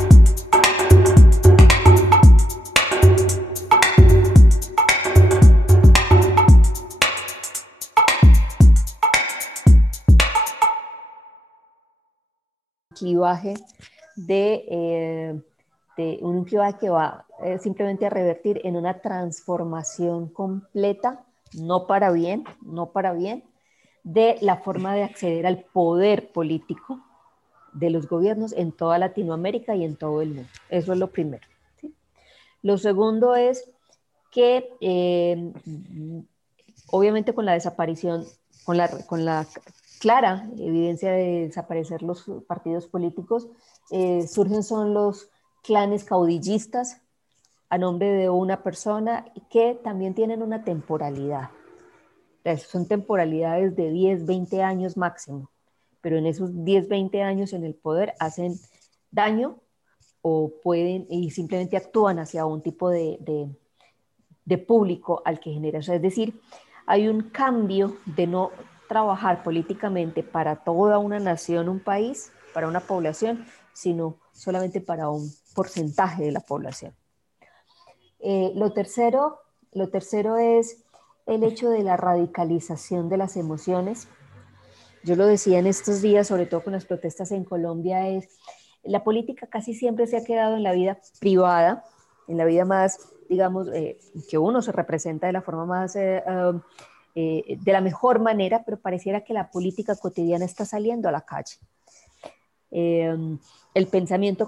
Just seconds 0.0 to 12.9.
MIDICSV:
0, 0, Header, 1, 3, 480
1, 0, Start_track
1, 0, Tempo, 530973
1, 99, Time_signature, 4, 2, 24, 8
1, 11671, End_track
2, 0, Start_track
2, 0, Title_t, "Darbuka"
2, 484, Note_on_c, 9, 63, 63
2, 575, Note_off_c, 9, 63, 0
2, 716, Note_on_c, 9, 63, 67
2, 807, Note_off_c, 9, 63, 0
2, 820, Note_on_c, 9, 64, 97
2, 911, Note_off_c, 9, 64, 0
2, 949, Note_on_c, 9, 63, 66
2, 1039, Note_off_c, 9, 63, 0
2, 1303, Note_on_c, 9, 62, 58
2, 1309, Note_on_c, 9, 64, 93
2, 1394, Note_off_c, 9, 62, 0
2, 1400, Note_off_c, 9, 64, 0
2, 1435, Note_on_c, 9, 63, 36
2, 1437, Note_on_c, 9, 62, 50
2, 1525, Note_off_c, 9, 63, 0
2, 1528, Note_off_c, 9, 62, 0
2, 1679, Note_on_c, 9, 64, 90
2, 1769, Note_off_c, 9, 64, 0
2, 1779, Note_on_c, 9, 62, 51
2, 1869, Note_off_c, 9, 62, 0
2, 2634, Note_on_c, 9, 63, 67
2, 2725, Note_off_c, 9, 63, 0
2, 2737, Note_on_c, 9, 64, 90
2, 2828, Note_off_c, 9, 64, 0
2, 3364, Note_on_c, 9, 62, 52
2, 3455, Note_off_c, 9, 62, 0
2, 3600, Note_on_c, 9, 64, 99
2, 3690, Note_off_c, 9, 64, 0
2, 3704, Note_on_c, 9, 64, 76
2, 3794, Note_off_c, 9, 64, 0
2, 3840, Note_on_c, 9, 62, 52
2, 3930, Note_off_c, 9, 62, 0
2, 4568, Note_on_c, 9, 63, 64
2, 4659, Note_off_c, 9, 63, 0
2, 4662, Note_on_c, 9, 64, 86
2, 4753, Note_off_c, 9, 64, 0
2, 4801, Note_on_c, 9, 63, 69
2, 4891, Note_off_c, 9, 63, 0
2, 5145, Note_on_c, 9, 64, 78
2, 5149, Note_on_c, 9, 62, 46
2, 5235, Note_off_c, 9, 64, 0
2, 5239, Note_off_c, 9, 62, 0
2, 5273, Note_on_c, 9, 62, 46
2, 5364, Note_off_c, 9, 62, 0
2, 5522, Note_on_c, 9, 64, 98
2, 5613, Note_off_c, 9, 64, 0
2, 5634, Note_on_c, 9, 62, 46
2, 5724, Note_off_c, 9, 62, 0
2, 11671, End_track
3, 0, Start_track
3, 0, Title_t, "Drums"
3, 97, Note_on_c, 9, 36, 113
3, 99, Note_on_c, 9, 46, 73
3, 100, Note_on_c, 9, 82, 46
3, 187, Note_off_c, 9, 36, 0
3, 189, Note_off_c, 9, 46, 0
3, 190, Note_off_c, 9, 82, 0
3, 235, Note_on_c, 9, 46, 49
3, 326, Note_off_c, 9, 46, 0
3, 337, Note_on_c, 9, 82, 72
3, 428, Note_off_c, 9, 82, 0
3, 476, Note_on_c, 9, 46, 33
3, 476, Note_on_c, 9, 77, 63
3, 477, Note_on_c, 9, 82, 31
3, 567, Note_off_c, 9, 46, 0
3, 567, Note_off_c, 9, 77, 0
3, 568, Note_off_c, 9, 82, 0
3, 576, Note_on_c, 9, 26, 101
3, 576, Note_on_c, 9, 46, 69
3, 577, Note_on_c, 9, 82, 41
3, 666, Note_off_c, 9, 26, 0
3, 666, Note_off_c, 9, 46, 0
3, 667, Note_off_c, 9, 82, 0
3, 714, Note_on_c, 9, 46, 34
3, 715, Note_on_c, 9, 82, 32
3, 805, Note_off_c, 9, 46, 0
3, 805, Note_off_c, 9, 82, 0
3, 816, Note_on_c, 9, 82, 74
3, 907, Note_off_c, 9, 82, 0
3, 957, Note_on_c, 9, 46, 47
3, 958, Note_on_c, 9, 82, 30
3, 1047, Note_off_c, 9, 46, 0
3, 1048, Note_off_c, 9, 82, 0
3, 1056, Note_on_c, 9, 36, 100
3, 1057, Note_on_c, 9, 46, 69
3, 1058, Note_on_c, 9, 82, 39
3, 1146, Note_off_c, 9, 36, 0
3, 1147, Note_off_c, 9, 46, 0
3, 1148, Note_off_c, 9, 82, 0
3, 1196, Note_on_c, 9, 46, 33
3, 1197, Note_on_c, 9, 82, 33
3, 1286, Note_off_c, 9, 46, 0
3, 1287, Note_off_c, 9, 82, 0
3, 1297, Note_on_c, 9, 82, 75
3, 1388, Note_off_c, 9, 82, 0
3, 1435, Note_on_c, 9, 26, 33
3, 1435, Note_on_c, 9, 46, 33
3, 1436, Note_on_c, 9, 36, 63
3, 1436, Note_on_c, 9, 82, 34
3, 1525, Note_off_c, 9, 26, 0
3, 1525, Note_off_c, 9, 46, 0
3, 1526, Note_off_c, 9, 36, 0
3, 1526, Note_off_c, 9, 82, 0
3, 1537, Note_on_c, 9, 26, 94
3, 1537, Note_on_c, 9, 46, 74
3, 1538, Note_on_c, 9, 82, 39
3, 1627, Note_off_c, 9, 26, 0
3, 1627, Note_off_c, 9, 46, 0
3, 1628, Note_off_c, 9, 82, 0
3, 1678, Note_on_c, 9, 46, 32
3, 1678, Note_on_c, 9, 77, 58
3, 1679, Note_on_c, 9, 82, 30
3, 1768, Note_off_c, 9, 46, 0
3, 1768, Note_off_c, 9, 77, 0
3, 1769, Note_off_c, 9, 82, 0
3, 1779, Note_on_c, 9, 82, 74
3, 1869, Note_off_c, 9, 82, 0
3, 1917, Note_on_c, 9, 77, 83
3, 1918, Note_on_c, 9, 82, 32
3, 2008, Note_off_c, 9, 77, 0
3, 2008, Note_off_c, 9, 82, 0
3, 2017, Note_on_c, 9, 36, 114
3, 2018, Note_on_c, 9, 46, 72
3, 2019, Note_on_c, 9, 82, 42
3, 2107, Note_off_c, 9, 36, 0
3, 2109, Note_off_c, 9, 46, 0
3, 2110, Note_off_c, 9, 82, 0
3, 2158, Note_on_c, 9, 46, 45
3, 2249, Note_off_c, 9, 46, 0
3, 2259, Note_on_c, 9, 82, 75
3, 2349, Note_off_c, 9, 82, 0
3, 2398, Note_on_c, 9, 82, 30
3, 2489, Note_off_c, 9, 82, 0
3, 2496, Note_on_c, 9, 26, 95
3, 2496, Note_on_c, 9, 46, 64
3, 2497, Note_on_c, 9, 82, 39
3, 2586, Note_off_c, 9, 26, 0
3, 2586, Note_off_c, 9, 46, 0
3, 2587, Note_off_c, 9, 82, 0
3, 2636, Note_on_c, 9, 46, 32
3, 2726, Note_off_c, 9, 46, 0
3, 2735, Note_on_c, 9, 82, 72
3, 2825, Note_off_c, 9, 82, 0
3, 2872, Note_on_c, 9, 46, 42
3, 2873, Note_on_c, 9, 82, 30
3, 2963, Note_off_c, 9, 46, 0
3, 2964, Note_off_c, 9, 82, 0
3, 2975, Note_on_c, 9, 46, 68
3, 2976, Note_on_c, 9, 82, 43
3, 3065, Note_off_c, 9, 46, 0
3, 3066, Note_off_c, 9, 82, 0
3, 3218, Note_on_c, 9, 82, 77
3, 3309, Note_off_c, 9, 82, 0
3, 3358, Note_on_c, 9, 77, 75
3, 3358, Note_on_c, 9, 82, 32
3, 3448, Note_off_c, 9, 77, 0
3, 3449, Note_off_c, 9, 82, 0
3, 3458, Note_on_c, 9, 26, 98
3, 3458, Note_on_c, 9, 46, 67
3, 3459, Note_on_c, 9, 82, 42
3, 3548, Note_off_c, 9, 26, 0
3, 3548, Note_off_c, 9, 46, 0
3, 3549, Note_off_c, 9, 82, 0
3, 3598, Note_on_c, 9, 36, 99
3, 3598, Note_on_c, 9, 82, 30
3, 3688, Note_off_c, 9, 36, 0
3, 3689, Note_off_c, 9, 82, 0
3, 3699, Note_on_c, 9, 82, 68
3, 3789, Note_off_c, 9, 82, 0
3, 3838, Note_on_c, 9, 82, 29
3, 3929, Note_off_c, 9, 82, 0
3, 3940, Note_on_c, 9, 36, 114
3, 3940, Note_on_c, 9, 46, 63
3, 3941, Note_on_c, 9, 82, 47
3, 4030, Note_off_c, 9, 36, 0
3, 4030, Note_off_c, 9, 46, 0
3, 4031, Note_off_c, 9, 82, 0
3, 4078, Note_on_c, 9, 46, 43
3, 4168, Note_off_c, 9, 46, 0
3, 4177, Note_on_c, 9, 82, 75
3, 4268, Note_off_c, 9, 82, 0
3, 4319, Note_on_c, 9, 77, 55
3, 4319, Note_on_c, 9, 82, 33
3, 4409, Note_off_c, 9, 77, 0
3, 4410, Note_off_c, 9, 82, 0
3, 4418, Note_on_c, 9, 26, 94
3, 4418, Note_on_c, 9, 46, 64
3, 4419, Note_on_c, 9, 82, 41
3, 4509, Note_off_c, 9, 26, 0
3, 4509, Note_off_c, 9, 46, 0
3, 4510, Note_off_c, 9, 82, 0
3, 4559, Note_on_c, 9, 46, 30
3, 4649, Note_off_c, 9, 46, 0
3, 4662, Note_on_c, 9, 82, 75
3, 4752, Note_off_c, 9, 82, 0
3, 4799, Note_on_c, 9, 46, 38
3, 4800, Note_on_c, 9, 82, 30
3, 4889, Note_off_c, 9, 46, 0
3, 4890, Note_off_c, 9, 82, 0
3, 4900, Note_on_c, 9, 36, 97
3, 4902, Note_on_c, 9, 46, 62
3, 4902, Note_on_c, 9, 82, 39
3, 4991, Note_off_c, 9, 36, 0
3, 4992, Note_off_c, 9, 46, 0
3, 4993, Note_off_c, 9, 82, 0
3, 5142, Note_on_c, 9, 82, 69
3, 5232, Note_off_c, 9, 82, 0
3, 5279, Note_on_c, 9, 36, 61
3, 5282, Note_on_c, 9, 82, 33
3, 5370, Note_off_c, 9, 36, 0
3, 5373, Note_off_c, 9, 82, 0
3, 5382, Note_on_c, 9, 26, 92
3, 5382, Note_on_c, 9, 46, 62
3, 5383, Note_on_c, 9, 82, 42
3, 5473, Note_off_c, 9, 26, 0
3, 5473, Note_off_c, 9, 46, 0
3, 5474, Note_off_c, 9, 82, 0
3, 5523, Note_on_c, 9, 77, 52
3, 5524, Note_on_c, 9, 82, 28
3, 5613, Note_off_c, 9, 77, 0
3, 5614, Note_off_c, 9, 82, 0
3, 5623, Note_on_c, 9, 82, 68
3, 5714, Note_off_c, 9, 82, 0
3, 5762, Note_on_c, 9, 77, 72
3, 5763, Note_on_c, 9, 82, 31
3, 5853, Note_off_c, 9, 77, 0
3, 5853, Note_off_c, 9, 82, 0
3, 5861, Note_on_c, 9, 36, 117
3, 5863, Note_on_c, 9, 46, 61
3, 5864, Note_on_c, 9, 82, 42
3, 5951, Note_off_c, 9, 36, 0
3, 5953, Note_off_c, 9, 46, 0
3, 5954, Note_off_c, 9, 82, 0
3, 6003, Note_on_c, 9, 46, 41
3, 6093, Note_off_c, 9, 46, 0
3, 6104, Note_on_c, 9, 82, 74
3, 6194, Note_off_c, 9, 82, 0
3, 6242, Note_on_c, 9, 82, 32
3, 6333, Note_off_c, 9, 82, 0
3, 6344, Note_on_c, 9, 26, 83
3, 6344, Note_on_c, 9, 46, 59
3, 6345, Note_on_c, 9, 82, 40
3, 6434, Note_off_c, 9, 26, 0
3, 6434, Note_off_c, 9, 46, 0
3, 6435, Note_off_c, 9, 82, 0
3, 6482, Note_on_c, 9, 46, 28
3, 6572, Note_off_c, 9, 46, 0
3, 6584, Note_on_c, 9, 82, 71
3, 6674, Note_off_c, 9, 82, 0
3, 6722, Note_on_c, 9, 46, 37
3, 6723, Note_on_c, 9, 82, 32
3, 6812, Note_off_c, 9, 46, 0
3, 6813, Note_off_c, 9, 82, 0
3, 6824, Note_on_c, 9, 46, 56
3, 6824, Note_on_c, 9, 82, 42
3, 6914, Note_off_c, 9, 46, 0
3, 6915, Note_off_c, 9, 82, 0
3, 7066, Note_on_c, 9, 82, 77
3, 7156, Note_off_c, 9, 82, 0
3, 7204, Note_on_c, 9, 77, 70
3, 7205, Note_on_c, 9, 82, 32
3, 7295, Note_off_c, 9, 77, 0
3, 7296, Note_off_c, 9, 82, 0
3, 7305, Note_on_c, 9, 26, 84
3, 7305, Note_on_c, 9, 46, 55
3, 7306, Note_on_c, 9, 82, 43
3, 7395, Note_off_c, 9, 26, 0
3, 7395, Note_off_c, 9, 46, 0
3, 7396, Note_off_c, 9, 82, 0
3, 7438, Note_on_c, 9, 36, 102
3, 7443, Note_on_c, 9, 82, 29
3, 7528, Note_off_c, 9, 36, 0
3, 7534, Note_off_c, 9, 82, 0
3, 7542, Note_on_c, 9, 82, 75
3, 7633, Note_off_c, 9, 82, 0
3, 7684, Note_on_c, 9, 82, 31
3, 7774, Note_off_c, 9, 82, 0
3, 7778, Note_on_c, 9, 36, 105
3, 7781, Note_on_c, 9, 46, 57
3, 7782, Note_on_c, 9, 82, 43
3, 7869, Note_off_c, 9, 36, 0
3, 7872, Note_off_c, 9, 46, 0
3, 7872, Note_off_c, 9, 82, 0
3, 7920, Note_on_c, 9, 46, 38
3, 8010, Note_off_c, 9, 46, 0
3, 8020, Note_on_c, 9, 82, 68
3, 8110, Note_off_c, 9, 82, 0
3, 8161, Note_on_c, 9, 77, 52
3, 8161, Note_on_c, 9, 82, 29
3, 8251, Note_off_c, 9, 77, 0
3, 8252, Note_off_c, 9, 82, 0
3, 8260, Note_on_c, 9, 26, 86
3, 8260, Note_on_c, 9, 46, 56
3, 8261, Note_on_c, 9, 82, 40
3, 8351, Note_off_c, 9, 26, 0
3, 8351, Note_off_c, 9, 46, 0
3, 8352, Note_off_c, 9, 82, 0
3, 8400, Note_on_c, 9, 46, 28
3, 8401, Note_on_c, 9, 82, 29
3, 8491, Note_off_c, 9, 46, 0
3, 8492, Note_off_c, 9, 82, 0
3, 8503, Note_on_c, 9, 82, 71
3, 8593, Note_off_c, 9, 82, 0
3, 8641, Note_on_c, 9, 46, 35
3, 8642, Note_on_c, 9, 82, 29
3, 8732, Note_off_c, 9, 46, 0
3, 8733, Note_off_c, 9, 82, 0
3, 8738, Note_on_c, 9, 36, 93
3, 8742, Note_on_c, 9, 46, 53
3, 8743, Note_on_c, 9, 82, 37
3, 8829, Note_off_c, 9, 36, 0
3, 8833, Note_off_c, 9, 46, 0
3, 8833, Note_off_c, 9, 82, 0
3, 8981, Note_on_c, 9, 82, 69
3, 9071, Note_off_c, 9, 82, 0
3, 9117, Note_on_c, 9, 36, 57
3, 9122, Note_on_c, 9, 82, 31
3, 9207, Note_off_c, 9, 36, 0
3, 9212, Note_off_c, 9, 82, 0
3, 9219, Note_on_c, 9, 26, 81
3, 9219, Note_on_c, 9, 46, 53
3, 9220, Note_on_c, 9, 82, 38
3, 9309, Note_off_c, 9, 26, 0
3, 9309, Note_off_c, 9, 46, 0
3, 9310, Note_off_c, 9, 82, 0
3, 9358, Note_on_c, 9, 46, 26
3, 9358, Note_on_c, 9, 77, 47
3, 9359, Note_on_c, 9, 82, 27
3, 9448, Note_off_c, 9, 46, 0
3, 9448, Note_off_c, 9, 77, 0
3, 9449, Note_off_c, 9, 82, 0
3, 9461, Note_on_c, 9, 82, 71
3, 9552, Note_off_c, 9, 82, 0
3, 9599, Note_on_c, 9, 46, 26
3, 9599, Note_on_c, 9, 77, 60
3, 9600, Note_on_c, 9, 82, 30
3, 9689, Note_off_c, 9, 46, 0
3, 9689, Note_off_c, 9, 77, 0
3, 9690, Note_off_c, 9, 82, 0
3, 11671, End_track
0, 0, End_of_file